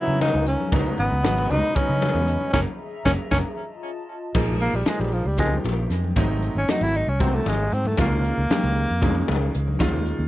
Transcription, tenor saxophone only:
0.00 0.21 E4 medium
0.22 0.46 D#4 medium
0.48 0.71 C#4 medium
0.99 1.52 B3 medium
1.50 1.77 D#4 loud
1.75 2.53 C#4 medium
2.53 2.60 C#4 medium
3.05 3.12 C#4 medium
3.31 3.38 C#4 medium
4.61 4.77 A#3 medium
4.75 4.89 G3 medium
4.88 5.02 G#3 medium
5.00 5.15 G3 medium
5.13 5.28 F3 medium
5.27 5.39 G3 medium
5.40 5.55 G#3 medium
6.58 6.71 C#4 medium
6.69 6.85 D#4 medium
6.83 6.98 E4 medium
6.97 7.10 D#4 medium
7.09 7.22 C#4 medium
7.20 7.36 C4 medium
7.35 7.50 A3 medium
7.48 7.75 G#3 medium
7.73 7.89 C4 medium
7.88 7.99 A3 medium
8.01 9.51 A#3 medium

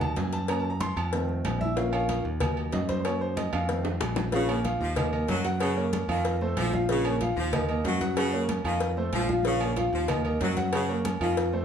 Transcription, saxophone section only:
4.33 4.59 C#3 loud
4.81 5.07 F3 medium
5.29 5.46 F#3 medium
5.61 5.86 C#3 medium
6.09 6.35 D#3 medium
6.58 6.74 F3 medium
6.89 7.15 C#3 loud
7.37 7.63 F3 medium
7.85 8.02 F#3 medium
8.17 8.43 C#3 loud
8.65 8.90 D#3 medium
9.13 9.30 F3 medium
9.45 9.70 C#3 loud
9.93 10.19 F3 medium
10.42 10.58 F#3 medium
10.73 10.99 C#3 loud
11.21 11.47 D#3 medium

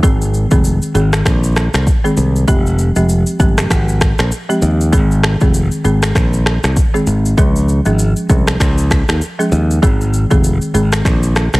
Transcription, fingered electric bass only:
0.03 0.45 G#1 loud
0.52 0.78 F1 medium
0.95 1.21 G#1 loud
1.25 1.67 A#1 loud
1.74 1.85 C2 medium
2.17 2.44 C2 medium
2.48 2.90 F1 loud
2.96 3.23 F1 medium
3.40 3.66 G1 medium
3.70 4.12 G#1 medium
4.19 4.30 A#1 medium
4.62 4.94 D#2 medium
4.93 5.34 G#1 loud
5.41 5.68 F1 medium
5.85 6.11 G#1 medium
6.15 6.57 A#1 medium
6.64 6.75 C2 medium
7.07 7.33 G#1 medium
7.38 7.79 C#2 loud
7.86 8.12 G#1 medium
8.30 8.56 C2 medium
8.60 9.02 C#2 loud
9.09 9.20 D#2 medium
9.52 9.78 D#2 medium
9.83 10.24 G#1 loud
10.31 10.57 F1 medium
10.74 11.01 G#1 loud
11.05 11.47 A#1 loud
11.54 11.60 C2 medium

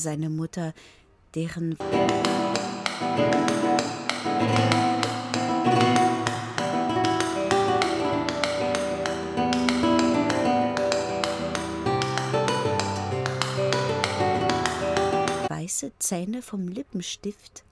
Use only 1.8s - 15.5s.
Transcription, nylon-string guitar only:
1.80 1.90 E2 medium
1.80 1.91 G3 soft
1.80 1.92 D4 medium
1.80 1.93 G4 medium
1.92 2.07 E2 medium
1.92 2.07 B2 medium
1.92 2.08 E3 medium
1.92 2.08 G3 medium
1.92 2.07 B3 medium
1.92 2.07 E4 medium
2.08 2.21 E3 soft
2.08 2.22 G3 soft
2.08 2.23 B3 soft
2.08 2.23 E4 medium
2.23 2.38 E3 soft
2.23 2.39 G3 medium
2.23 2.38 B3 medium
2.23 2.37 E4 medium
2.38 2.53 E3 soft
2.38 2.53 G3 soft
2.38 2.53 B3 soft
2.38 2.54 E4 medium
2.54 muted nylon-string guitar stroke medium
3.01 3.17 E3 soft
3.01 3.17 G3 soft
3.01 3.16 B3 medium
3.01 3.16 E4 soft
3.16 3.31 E2 medium
3.16 3.32 B2 medium
3.16 3.32 D3 medium
3.16 3.31 G#3 medium
3.16 3.31 B3 medium
3.16 3.30 E4 medium
3.31 3.46 D3 soft
3.31 3.47 G#3 soft
3.31 3.47 B3 soft
3.31 3.47 E4 medium
3.48 3.63 D3 medium
3.48 3.63 G#3 medium
3.48 3.62 B3 medium
3.48 3.61 E4 medium
3.62 3.78 D3 soft
3.62 3.78 G#3 soft
3.62 3.78 B3 soft
3.62 3.78 E4 medium
3.79 muted nylon-string guitar stroke medium
4.25 4.39 D3 soft
4.25 4.40 G#3 soft
4.25 4.40 B3 medium
4.25 4.40 E4 medium
4.39 4.55 A2 medium
4.39 4.42 E3 medium
4.39 4.46 E3 medium
4.39 4.43 B3 medium
4.39 4.43 C4 medium
4.39 4.44 E4 medium
4.44 4.51 E3 medium
4.44 4.47 C4 medium
4.48 4.52 B3 medium
4.48 4.51 C4 medium
4.48 4.52 E4 medium
4.52 4.56 E3 medium
4.52 4.56 B3 medium
4.52 4.56 C4 medium
4.52 4.57 E4 medium
4.56 4.71 A2 medium
4.56 4.71 E3 medium
4.56 4.72 B3 medium
4.56 4.72 C4 medium
4.56 4.70 E4 medium
4.71 5.03 B3 medium
4.71 5.03 C4 soft
4.71 5.02 E4 medium
5.03 muted nylon-string guitar stroke medium
5.34 5.49 E3 medium
5.34 5.49 B3 medium
5.34 5.49 C4 medium
5.34 5.47 E4 medium
5.49 5.64 B3 medium
5.49 5.65 C4 soft
5.49 5.64 E4 medium
5.64 5.78 B2 medium
5.64 5.67 E3 medium
5.64 5.68 B3 medium
5.64 5.68 E4 medium
5.64 5.68 F#4 medium
5.71 5.74 E3 medium
5.71 5.74 B3 medium
5.71 5.75 E4 medium
5.71 5.75 F#4 medium
5.75 5.78 E3 medium
5.75 5.79 B3 medium
5.75 5.79 E4 medium
5.75 5.79 F#4 medium
5.80 5.95 B2 medium
5.80 5.95 E3 medium
5.80 5.95 B3 medium
5.80 5.95 E4 medium
5.80 5.94 F#4 medium
5.95 6.25 B3 soft
5.95 6.26 E4 soft
5.95 6.26 F#4 medium
6.26 muted nylon-string guitar stroke medium
6.57 6.72 E3 medium
6.57 6.73 G3 medium
6.57 6.72 B3 medium
6.57 6.72 E4 medium
6.73 6.89 E3 soft
6.73 6.89 G3 soft
6.73 6.88 B3 soft
6.73 6.88 E4 soft
6.89 7.65 E2 medium
6.89 7.02 E4 medium
6.96 7.34 F#4 medium
7.04 7.51 E4 medium
7.35 8.60 G3 medium
7.52 7.84 G4 loud
7.66 8.12 E2 medium
7.66 7.98 F#4 medium
7.84 8.03 E4 medium
8.00 8.11 D4 medium
8.05 8.42 E4 medium
8.12 8.91 E2 medium
8.12 9.06 D4 medium
8.30 8.45 B3 soft
8.45 8.61 B3 soft
8.60 9.84 G3 medium
8.60 8.76 B3 soft
8.77 9.22 B3 medium
8.91 9.37 E2 medium
9.07 9.37 E4 soft
9.23 9.37 B3 soft
9.37 10.14 E2 medium
9.37 10.14 B3 medium
9.83 10.00 G3 medium
9.83 10.46 E4 loud
10.01 10.78 G3 soft
10.14 10.60 E2 medium
10.14 10.45 D4 loud
10.29 10.46 C4 medium
10.45 11.55 B3 medium
10.61 11.38 E2 medium
10.78 10.92 G3 soft
10.93 11.08 G3 soft
11.09 11.25 G3 medium
11.25 12.33 G3 medium
11.39 11.86 E2 medium
11.56 12.96 E4 soft
11.72 11.85 B3 soft
11.86 12.64 C3 medium
11.86 12.33 G4 medium
12.33 13.57 G3 medium
12.33 12.48 A4 medium
12.49 12.64 B4 loud
12.65 13.09 G2 medium
12.65 12.80 A4 loud
12.80 13.10 G4 loud
12.96 13.42 F#4 medium
13.11 13.88 C3 medium
13.11 13.73 G4 medium
13.57 14.19 G3 medium
13.73 13.88 B4 loud
13.88 14.33 G2 medium
13.88 14.04 A4 loud
14.03 14.19 C3 medium
14.03 14.35 G4 medium
14.19 14.35 D3 medium
14.19 14.35 F#4 medium
14.34 15.12 E2 medium
14.34 14.48 E4 medium
14.41 14.79 F#4 medium
14.49 14.96 E4 medium
14.81 15.48 G3 medium
14.97 15.11 G4 medium
15.12 15.48 E2 medium
15.12 15.26 G4 medium
15.27 15.48 G4 medium
15.44 15.48 F#4 medium

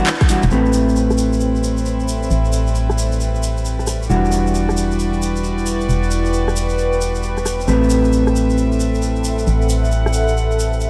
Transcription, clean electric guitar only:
0.29 0.44 E3 medium
0.29 0.44 G3 medium
0.29 0.44 D4 medium
0.29 0.44 F#4 loud
0.51 4.08 A3 medium
0.51 4.08 C4 medium
0.51 4.08 G4 medium
0.51 4.08 B4 medium
4.09 7.66 E3 medium
4.09 7.66 G3 medium
4.09 7.66 D4 medium
4.09 7.66 F#4 medium
7.67 10.90 A3 medium
7.67 10.90 C4 medium
7.67 10.90 G4 medium
7.67 10.90 B4 medium

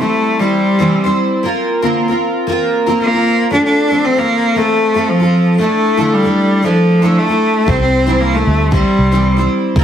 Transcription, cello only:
0.00 0.41 A3 medium
0.39 1.17 G3 medium
3.01 3.49 A#3 medium
3.53 3.64 D4 medium
3.65 4.07 D4 medium
4.05 4.20 C4 medium
4.19 4.59 A#3 medium
4.57 5.11 A3 medium
5.09 5.60 F3 medium
5.60 6.15 A3 medium
6.13 6.66 G3 medium
6.65 7.19 F3 medium
7.18 7.70 A3 medium
7.68 7.81 C4 medium
7.81 8.22 C4 medium
8.21 8.36 A#3 medium
8.35 8.73 A3 medium
8.74 9.47 G3 medium

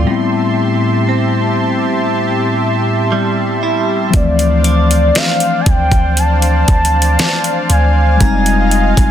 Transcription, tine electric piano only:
0.04 4.08 A2 medium
0.04 4.09 G3 medium
0.04 4.10 B3 medium
0.09 4.11 C4 medium
0.09 4.11 E4 medium
4.10 8.15 F3 medium
4.10 8.16 A3 medium
4.15 8.18 E3 medium
4.15 8.17 C4 medium
8.17 9.10 G3 medium
8.17 9.10 G#3 medium
8.22 9.10 C4 medium
8.22 9.10 D#4 medium

